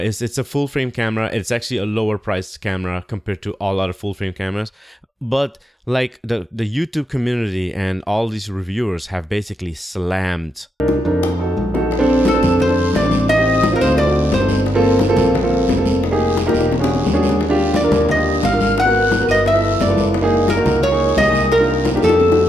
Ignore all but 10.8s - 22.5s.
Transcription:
Already playing: C2 D4 D#4 A#4
10.88 high bongo, high conga
11.05 F2 D4 D#4 A#4, high bongo
11.22 high bongo, high conga
11.39 D#4 F#4 A4, high conga
11.57 A#1, high conga
11.74 D#4 F#4 A4, low bongo, high conga
11.91 high bongo, high conga, long guiro
11.99 C4 D4 A4
12.09 high conga
12.25 A4 A5, high bongo, high conga, short guiro
12.33 C4 D4 A4
12.43 F2, high conga, low conga, short guiro
12.60 C5 C6, high bongo, high conga, low conga, long guiro
12.68 C4 D4 A4
12.76 high conga
12.93 A1 D5 D6, high bongo, low bongo, high conga, short guiro
13.03 C4 D4 C5
13.11 high conga, short guiro
13.28 D#5 D#6, high bongo, high conga, long guiro
13.37 C4 D#4 G4
13.47 high bongo
13.63 high bongo, high conga, short guiro
13.72 C4 D#4 F4 A#4
13.77 A#5 C6
13.81 D2 C5, high bongo, short guiro
13.97 D5 D6, high bongo, high conga, long guiro
14.06 C4 D#4 F#4
14.15 high bongo, high conga
14.32 G1 C5 C6, high bongo, low bongo, high conga, short guiro
14.40 C4 D#4 A4
14.49 high conga, short guiro
14.66 high bongo, long guiro
14.74 A#3 C4 F4 A4
14.83 high conga
14.99 high bongo, high conga, short guiro
15.09 A#3 C4 F4 A4
15.17 A#1, high conga, low conga, short guiro
15.35 high bongo, high conga, low conga, long guiro
15.43 A#3 C4 F4 A4
15.51 high conga
15.68 F1, high bongo, low bongo, high conga, short guiro
15.76 A#3 C4 F4 A4
15.86 high conga, short guiro
16.03 high bongo, high conga, long guiro
16.11 A#3 D#4 G4 G#4
16.20 high bongo, high conga
16.37 high bongo, high conga, short guiro
16.46 A#3 D#4 G4 A#4, high bongo
16.54 E1, short guiro
16.61 high bongo
16.71 low bongo, high conga, long guiro
16.79 C#4 D4 F#4 G#4
16.84 low bongo
16.89 high conga
16.95 low bongo
17.05 D#2, low bongo, high conga, short guiro
17.13 C#4 D4 F#4 G#4
17.23 high conga, short guiro
17.29 low bongo
17.40 high bongo, high conga, long guiro
17.49 D4 F4 G4
17.57 high conga
17.74 D5 D6, high bongo, high conga, short guiro
17.83 D4 F4 A#4
17.91 D#2, high conga, low conga, short guiro
18.09 D#5 D#6, high bongo, high conga, low conga, long guiro
18.16 D4 F4 G4
18.25 high conga
18.43 G#1 F5 F6, high bongo, low bongo, high conga, short guiro
18.52 D4 F4 A#4
18.60 high conga, short guiro
18.77 F#5 F#6, high bongo, high conga, long guiro
18.85 B3 F#4 A#4
18.95 high bongo, high conga
19.11 high bongo, high conga, short guiro
19.20 B3 F#4 A#4
19.28 G1 D#5 D#6, high bongo, short guiro
19.46 E5 E6, high bongo, high conga, long guiro
19.54 B3 E4 F4 A4
19.63 high bongo, high conga
19.80 F#1 D5 D6, high bongo, low bongo, high conga, short guiro
19.88 B3 E4 F4 A4
19.97 high conga, short guiro
20.14 high bongo, high conga, long guiro
20.22 A#3 D#4 G#4
20.32 high conga
20.48 A#4 A#5, high bongo, high conga, short guiro
20.56 A#3 D#4 F#4
20.66 C#2, high conga, low conga, short guiro
20.83 C#5 C#6, high bongo, high conga, long guiro
20.91 A#3 D#4 G#4
21.00 high conga
21.17 C2 D#5 D#6, high bongo, low bongo, high conga, short guiro
21.25 A#3 D#4 G#4
21.33 high conga, short guiro
21.52 A#4 A#5, high bongo, long guiro
21.59 A#3 D4 D#4 F4
21.68 high bongo
21.85 high bongo, high conga, short guiro
21.94 A#3 D4 D#4 G4, high bongo
22.02 F2 A4 A5, short guiro
22.09 high bongo
22.20 low bongo, high conga, long guiro
22.28 A3 D#4 F#4
22.32 high bongo
22.37 high conga

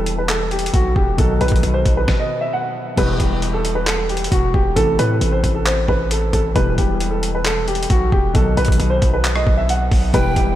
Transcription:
Already playing: E1 B2 E3 G3 E4 G4 A4
0.06 closed hi-hat
0.18 B4
0.29 A4, clap, closed hi-hat
0.51 G4, closed hi-hat
0.59 closed hi-hat
0.66 closed hi-hat
0.74 B1 F#4, kick, closed hi-hat
0.96 E1 G4, kick
1.17 B1 B2 D#3 F#3 D#4 F#4 A4, kick, closed hi-hat
1.41 B1 B4, closed hi-hat
1.48 B1, kick, closed hi-hat
1.56 closed hi-hat
1.63 B1, closed hi-hat
1.74 C5
1.85 B1, kick, closed hi-hat
1.97 B4
2.08 kick, snare
2.19 D#5
2.41 E5
2.53 F#5
2.96 E1 B2 E3 G3 E4 G4 B4, kick, closed hi-hat, crash
3.20 E1 G4, kick, closed hi-hat
3.42 closed hi-hat
3.54 A4
3.65 closed hi-hat
3.75 B4
3.87 A4, clap, closed hi-hat
4.09 G4, closed hi-hat
4.17 closed hi-hat
4.24 closed hi-hat
4.31 E1 F#4, kick, closed hi-hat
4.54 E1 G4, kick
4.75 A1 C3 E3 A3 E4 A4, kick, closed hi-hat
4.99 A2 B4, closed hi-hat
5.21 A1, closed hi-hat
5.32 C5
5.44 A1, kick, closed hi-hat
5.55 A4
5.66 C5, clap, closed hi-hat
5.88 A1 B4, kick
6.11 A4, closed hi-hat
6.33 A1 A4, kick, closed hi-hat
6.54 E1 B2 E3 G3 E4 G4 B4, kick, closed hi-hat
6.78 E1 G4, kick, closed hi-hat
7.00 closed hi-hat
7.11 A4
7.23 closed hi-hat
7.35 B4
7.45 A4, clap, closed hi-hat
7.68 G4, closed hi-hat
7.75 closed hi-hat
7.83 closed hi-hat
7.90 B1 F#4, kick, closed hi-hat
8.12 E1 G4, kick
8.33 B1 B2 D#3 F#3 D#4 F#4 A4, kick, closed hi-hat
8.57 B1 B4, closed hi-hat
8.65 B1, kick, closed hi-hat
8.72 closed hi-hat
8.80 B1, closed hi-hat
8.90 C5
9.02 B1, kick, closed hi-hat
9.14 B4
9.24 clap, closed hi-hat
9.36 D#5, cross-stick
9.47 B1, kick
9.57 E5
9.69 F#5, closed hi-hat
9.91 B1, kick, open hi-hat
10.13 E1 B2 E3 G3 E4 G4 B4 G5, kick, closed hi-hat
10.36 E1 G4, kick, closed hi-hat

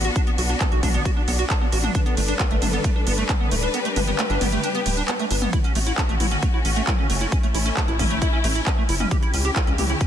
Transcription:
Already playing: B3 D4 F#4
0.05 F#4, closed hi-hat
0.16 D4, kick, closed hi-hat, ride
0.27 B3, closed hi-hat
0.38 B1 F#4, open hi-hat, ride
0.49 D4, closed hi-hat
0.61 B3, kick, clap, closed hi-hat, ride
0.72 B1 F#4, closed hi-hat
0.83 B1 D4, kick, open hi-hat, mid tom, ride
0.94 B3, closed hi-hat
1.05 F#4, kick, closed hi-hat, ride
1.17 D4
1.28 B1 B3, open hi-hat, ride
1.39 F#4, closed hi-hat
1.50 D4, kick, clap, closed hi-hat, ride
1.61 B3
1.72 A1 F#4, open hi-hat, ride
1.84 D4, closed hi-hat, mid tom
1.95 G3 D4 A4 B4, kick, closed hi-hat, ride
2.06 B3, closed hi-hat
2.17 G1 A3, open hi-hat, ride
2.28 D4, closed hi-hat
2.40 B3, kick, clap, closed hi-hat, ride
2.51 G1 A3, closed hi-hat
2.62 G1 D4, open hi-hat, mid tom, ride
2.73 B3, closed hi-hat
2.84 A3, kick, closed hi-hat, ride
2.96 D4
3.07 G1 B3, open hi-hat, ride
3.18 A3, closed hi-hat
3.29 D4, kick, clap, closed hi-hat, mid tom, ride
3.40 B3
3.51 D1 A3, open hi-hat, ride
3.63 D4, closed hi-hat
3.74 B3 G4, closed hi-hat, ride
3.85 A3, closed hi-hat
3.96 G1 D4, open hi-hat, mid tom, ride
4.07 B3, closed hi-hat
4.19 A3, clap, closed hi-hat, ride
4.30 G1 D4, closed hi-hat
4.41 G1 B3, open hi-hat, mid tom, ride
4.52 A3, closed hi-hat
4.63 D4, closed hi-hat, ride
4.75 B3, closed hi-hat
4.86 D1 A3, open hi-hat, ride
4.97 D4, closed hi-hat
5.08 B3, clap, closed hi-hat, ride
5.19 A3, closed hi-hat
5.31 G1 D4, open hi-hat, ride
5.42 B3, closed hi-hat, mid tom
5.53 A3 C#4 E4 F#4, kick, closed hi-hat, ride
5.64 C#4, closed hi-hat
5.75 A1 A3, open hi-hat, ride
5.87 E4, closed hi-hat
5.98 C#4, kick, clap, closed hi-hat, ride
6.09 A1 A3, closed hi-hat
6.20 A1 E4, open hi-hat, mid tom, ride
6.31 C#4, closed hi-hat
6.43 A3, kick, closed hi-hat, ride
6.54 E4
6.65 A1 C#4, open hi-hat, ride
6.76 A3, closed hi-hat
6.87 E4, kick, clap, closed hi-hat, mid tom, ride
6.99 C#4
7.10 F#1 A3, open hi-hat, ride
7.21 E4, closed hi-hat
7.32 C#4 E4, kick, closed hi-hat, ride
7.43 A3, closed hi-hat
7.54 A1 E4, open hi-hat, ride
7.66 C#4, closed hi-hat
7.77 A3, kick, clap, closed hi-hat
7.88 A1 E4, closed hi-hat
7.99 A1 C#4, kick, open hi-hat, mid tom, ride
8.11 A3, closed hi-hat
8.22 E4, kick, closed hi-hat, ride
8.33 C#4
8.44 A1 A3, open hi-hat, ride
8.55 E4, closed hi-hat
8.67 C#4, kick, clap, closed hi-hat, ride
8.78 A3
8.89 F#1 E4, open hi-hat, ride
9.00 C#4, closed hi-hat, mid tom
9.11 C#3 C#4 E4 G4, kick, closed hi-hat, ride
9.22 E4, closed hi-hat
9.34 C#2 C#4, open hi-hat, ride
9.45 G4, closed hi-hat
9.56 E4, kick, clap, closed hi-hat, ride
9.67 C#2 C#4, closed hi-hat
9.78 C#2 G4, open hi-hat, mid tom, ride
9.90 E4, closed hi-hat
10.01 C#4, kick, closed hi-hat, ride

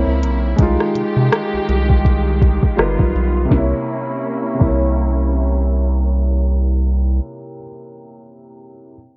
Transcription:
Already playing: C#3 A#3 C4 E4 C#5
0.07 C#2
0.22 B1, closed hi-hat
0.56 C2 D#3 G#3 D#4 G4, kick, closed hi-hat
0.62 F4
0.80 cross-stick
0.95 C3, closed hi-hat
1.16 C3
1.32 cross-stick, closed hi-hat
1.53 C2
1.69 C2, closed hi-hat
1.90 kick
2.05 kick, closed hi-hat
2.42 kick, closed hi-hat
2.63 kick
2.77 G1 G3 B3 D#4 F4 A#4 B4, cross-stick, closed hi-hat
2.99 B1, kick
3.15 B1, closed hi-hat
3.45 C3
3.50 C2 A#3 C#4 E4, kick, snare
3.54 E4
3.58 C#5
4.55 C3
4.59 C2 A#3, kick, crash
4.63 E4
4.68 C#5

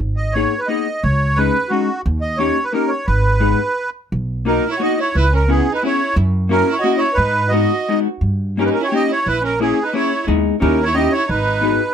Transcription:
0.00 G#1
0.17 D#5
0.32 A#3 B3 D#4 C#5
0.37 G#4
0.58 B4
0.67 A#3 B3 D#4 G#4 D#5
1.03 C#2 C#5
1.36 G#3 C#4 D#4 G#4 B4
1.69 G#3 C#4 D#4 F#4 G#4
2.06 D#2
2.21 D#5
2.37 A#3 C#4 D#4 G4 C#5
2.64 B4
2.72 A#3 C#4 D#4 G4 A#4
2.88 C#5
3.06 G#1 B4
3.40 G#3 B3 D#4 G#4
4.12 B1
4.45 A#3 B3 D#4 F#4 A#4
4.68 E4 C#5
4.79 A#3 B3 D#4 F#4 D#5
4.99 E4 C#5
5.15 C#2 E4 B4
5.33 C#4 A#4
5.48 B3 C#4 E4 G#4
5.72 D#4 B4
5.83 B3 C#4 E4 G#4 C#5
6.16 F#2
6.49 A#3 C#4 E4 F#4 A#4
6.69 E4 C#5
6.80 A#3 F#4 D#5
6.85 C#4 E4 F#4
6.97 E4 C#5
7.13 D#4 B4
7.18 G#2
7.48 G#3 B3 F#4 D#5
7.53 D#4 F#4
7.89 G#3 B3 D#4 F#4
8.21 G2
8.57 A#3 C#4 D#4 G4 A#4
8.65 B4
8.70 C#4 A#4
8.81 E4 C#5
8.90 A#3 C#4 D#4 G4
8.95 D#5
9.08 E4 C#5
9.26 A#1 E4 B4
9.44 C#4 A#4
9.60 A#3 C#4 E4 G#4
9.82 D#4 B4
9.93 A#3 C#4 E4 G#4 C#5
10.27 D#2 G#3 B3 D#4 G#4
10.60 D#2 C#4 D#4 E4 G4 A#4
10.83 E4 C#5
10.94 C#4 D#4 E4 G4 D#5
11.12 C#5
11.16 E4
11.29 G#1 D#4 B4
11.61 B3 D#4 F#4 G#4

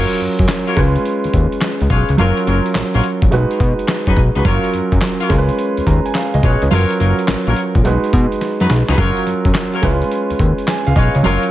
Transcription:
Already playing: F#3 C#4 F4 F#4 A#4 C#5
0.11 closed hi-hat
0.21 F#2, closed hi-hat
0.39 F#2, kick, closed hi-hat
0.48 snare, clap, closed hi-hat
0.67 F4 F#4 A#4 C#5, closed hi-hat
0.76 C#2 G#3 C#4 F4 B4, kick, snare, closed hi-hat
0.95 closed hi-hat
1.05 closed hi-hat
1.24 D#2, closed hi-hat
1.33 D#2, kick, closed hi-hat
1.52 closed hi-hat
1.61 snare, clap, closed hi-hat
1.80 C#2, closed hi-hat
1.90 B1 F4 G#4 B4 C#5, kick, closed hi-hat
2.09 C#2, closed hi-hat
2.17 F#1 F#3 C#4 F4 F#4 A#4 C#5, closed hi-hat
2.37 closed hi-hat
2.46 F#1 F4 F#4 A#4 C#5, closed hi-hat
2.66 closed hi-hat
2.75 A#1, snare, clap, closed hi-hat
2.94 A#1 F4 F#4 A#4 C#5, closed hi-hat
3.03 closed hi-hat
3.22 A#1, kick, closed hi-hat
3.31 B1 G#3 D#4 F#4 B4, closed hi-hat
3.51 closed hi-hat
3.60 B2, kick, closed hi-hat
3.79 closed hi-hat
3.88 snare, clap, closed hi-hat
4.07 F#2 D#4 F#4 G#4 B4, kick, closed hi-hat
4.17 B1, kick, closed hi-hat
4.35 C#2 D#4 F#4 G#4 B4, closed hi-hat
4.44 F#1 F#3 C#4 F4 F#4 A#4 C#5, kick, closed hi-hat
4.64 closed hi-hat
4.74 F#2, closed hi-hat
4.92 F#2, kick, closed hi-hat
5.01 snare, clap, closed hi-hat
5.20 F4 F#4 A#4 C#5, closed hi-hat
5.29 C#2 G#3 C#4 F4 A#4, kick, snare, closed hi-hat
5.38 B4
5.49 closed hi-hat
5.58 closed hi-hat
5.77 D#2, closed hi-hat
5.87 D#2 A#5, kick, closed hi-hat
6.06 G#5, closed hi-hat
6.15 F5, snare, clap, closed hi-hat
6.34 C#2 D#5, closed hi-hat
6.43 B1 F4 G#4 B4 C#5, kick, closed hi-hat
6.62 C#2 B4, closed hi-hat
6.71 F#1 F#3 C#4 F4 F#4 A#4 C#5, closed hi-hat
6.90 closed hi-hat
7.00 F#1 F4 F#4 A#4 C#5, closed hi-hat
7.19 closed hi-hat
7.28 A#1, snare, clap, closed hi-hat
7.47 A#1 F4 F#4 A#4 C#5, closed hi-hat
7.56 closed hi-hat
7.75 A#1, kick, closed hi-hat
7.84 B1 G#3 D#4 F#4 B4, closed hi-hat
8.04 closed hi-hat
8.13 B2, kick, closed hi-hat
8.32 closed hi-hat
8.41 snare, closed hi-hat
8.60 F#2 D#4 F#4 G#4 B4, closed hi-hat
8.70 B1, snare, closed hi-hat
8.88 C#2 D#4 F#4 G#4 B4, snare, closed hi-hat
8.97 F#3 C#4 F4 F#4 A#4 C#5, kick, closed hi-hat
9.17 closed hi-hat
9.27 F#2, closed hi-hat
9.45 F#2, kick, closed hi-hat
9.55 snare, clap, closed hi-hat
9.73 F4 F#4 A#4 C#5, closed hi-hat
9.82 C#2 G#3 C#4 E4 B4, kick, snare, closed hi-hat
9.90 F4
10.02 closed hi-hat
10.11 closed hi-hat
10.30 D#2, closed hi-hat
10.39 D#2, kick, closed hi-hat
10.58 closed hi-hat
10.68 G#5, snare, clap, closed hi-hat
10.87 C#2 F5, closed hi-hat
10.96 B1 F4 G#4 B4 C#5 D#5, kick, closed hi-hat
11.15 C#2 C#5, closed hi-hat
11.23 F#1 F#3 C#4 F4 F#4 A#4 C#5, closed hi-hat
11.43 closed hi-hat

